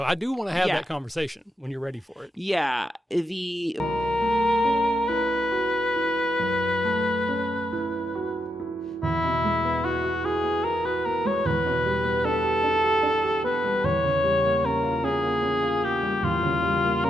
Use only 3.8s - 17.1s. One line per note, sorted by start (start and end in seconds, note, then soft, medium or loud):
3.80 6.36 B1 soft
3.80 5.10 A#4 loud
4.21 4.91 A3 soft
4.65 5.35 C#4 soft
5.08 5.78 E4 soft
5.08 8.59 B4 medium
5.52 6.22 F#4 soft
5.96 6.66 E4 soft
6.39 7.10 F#2 soft
6.85 7.54 A3 soft
7.28 7.98 C#4 soft
7.73 8.42 E4 soft
8.15 8.86 F#4 soft
8.60 9.03 E4 soft
9.03 11.41 E2 soft
9.03 9.86 E4 medium
9.24 9.57 B2 soft
9.44 9.77 G#3 soft
9.65 9.97 B3 soft
9.84 10.17 E4 soft
9.84 10.27 F#4 medium
10.04 10.36 F#4 soft
10.24 10.57 E4 soft
10.24 10.66 G#4 medium
10.44 10.76 B3 soft
10.65 10.97 E4 soft
10.65 10.87 A#4 medium
10.85 11.17 F#4 soft
10.85 11.07 B4 medium
11.06 11.37 B3 soft
11.06 11.28 A#4 medium
11.25 11.45 G#3 soft
11.25 11.48 C#5 medium
11.45 13.80 E2 medium
11.45 12.27 B4 medium
11.65 11.97 B2 soft
11.86 12.16 G3 soft
12.04 12.36 B3 soft
12.25 12.56 D4 soft
12.25 13.44 A4 medium
12.43 12.75 G4 soft
12.63 12.95 D4 soft
12.83 13.15 G4 soft
13.03 13.35 D4 soft
13.23 13.56 G4 soft
13.44 13.76 B3 soft
13.44 13.86 B4 medium
13.64 13.84 G3 soft
13.84 16.20 E2 soft
13.84 14.67 C#5 medium
14.04 14.36 C#3 soft
14.24 14.56 G3 soft
14.44 14.77 A#3 soft
14.64 14.97 C#4 soft
14.64 15.06 A#4 medium
14.83 15.16 F4 soft
15.04 15.36 C#4 medium
15.04 15.86 G#4 medium
15.23 15.56 A#3 soft
15.43 15.75 C#4 soft
15.62 15.95 F4 soft
15.82 16.15 A#3 soft
15.82 16.25 G4 medium
16.03 16.36 G3 soft
16.22 17.09 E2 soft
16.22 17.06 F4 medium
16.43 16.76 C#3 soft
16.63 16.96 G3 medium
16.84 17.09 A#3 soft
17.04 17.09 C#4 soft
17.04 17.09 A#4 medium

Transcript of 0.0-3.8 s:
I do want to have Yeah. that conversation when you're ready for it. Yeah, the